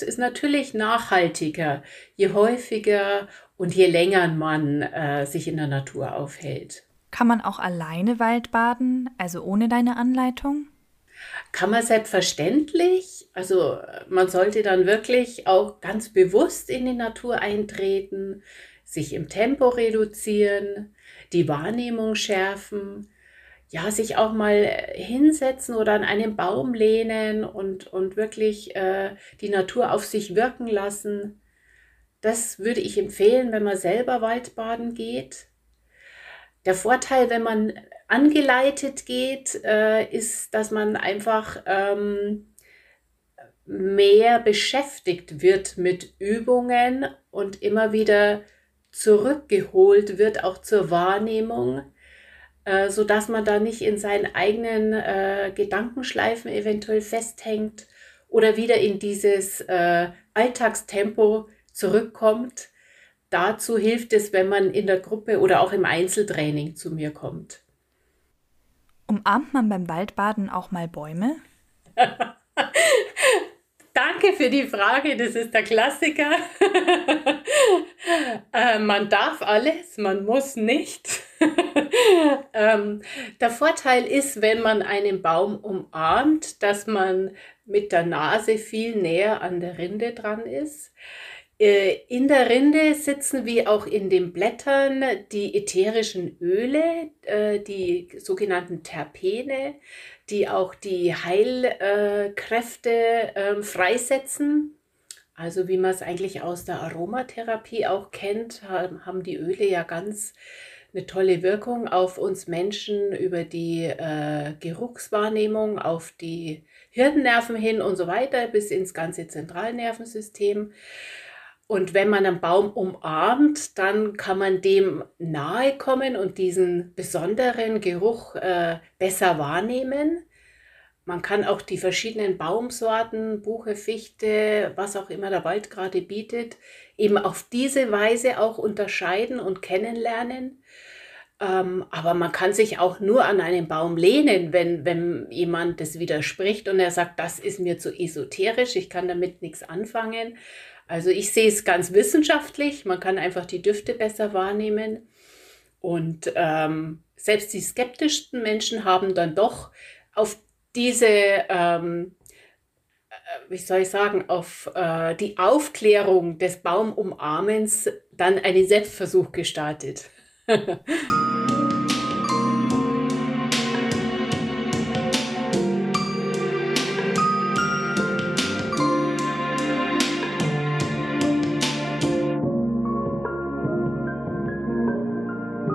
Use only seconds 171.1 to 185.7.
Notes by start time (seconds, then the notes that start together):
Already playing: C3 D#3 A#3 C4 D4 D#4
171.10 C2 D#6
171.47 C2 C3 A#3 D#4, kick, closed hi-hat
171.51 C#5
171.57 D4
171.71 kick
171.89 D2, snare, closed hi-hat
172.11 C2, kick
172.24 C3 D6
172.29 A#3 D#4 A#4 C6, closed hi-hat
172.68 D2 D3 C4 F#4, closed hi-hat
172.72 A#4
173.10 closed hi-hat
173.52 snare, closed hi-hat
173.75 cross-stick
173.92 D2, kick, closed hi-hat
174.32 D2, kick, closed hi-hat
174.73 D2, kick, closed hi-hat
174.95 C5 F#5, kick
175.13 D5 A5, snare, closed hi-hat
175.36 C5 F#5
175.52 G1 F3 G3 F4 G4 A4, kick, open hi-hat
175.56 A#4
175.94 G1 D6, kick, closed hi-hat
176.34 closed hi-hat
176.76 snare, closed hi-hat
176.99 cross-stick
177.16 G1 D#6, kick, closed hi-hat
177.56 G1 F6, kick, closed hi-hat
177.95 G1 G3 F4 A4, kick, closed hi-hat
178.00 C5
178.19 kick
178.37 G2, snare, closed hi-hat
178.59 D2, kick
178.72 D6
178.77 D3 C4 D4 D#4 F4 C6, closed hi-hat
178.81 C5
178.86 F4
179.19 closed hi-hat
179.58 closed hi-hat
180.00 snare, closed hi-hat
180.23 cross-stick
180.40 D3 D4, kick, closed hi-hat
180.80 D2, kick, closed hi-hat
181.20 D2 D3 D4 F4, kick, closed hi-hat
181.24 D5
181.43 kick
181.61 A5, snare, closed hi-hat
181.85 F5
182.01 D2 D3 D4 F4 D5, kick, open hi-hat
182.05 C5
182.41 C#2 C#3 G#3 A#3 F4, kick, closed hi-hat
182.45 C#5
182.85 C#6
183.06 C#2, kick
183.25 F6, cross-stick, closed hi-hat
183.63 C#2 C#3 A#3 D#4, kick, closed hi-hat
183.67 D#5
183.72 F4
183.86 kick
184.05 G6, closed hi-hat
184.27 C#2, kick
184.46 G#6, kick, closed hi-hat
184.60 closed hi-hat
184.65 C#3 A#3 F4
184.70 A#4, closed hi-hat
184.84 A#1 A#2 D3 A#3 G#4, cross-stick, closed hi-hat
184.88 C#5 G6
184.95 D5
185.26 F6, closed hi-hat
185.66 D#1 D#3 A#3 D4 G4 D#6, kick, closed hi-hat
185.70 D4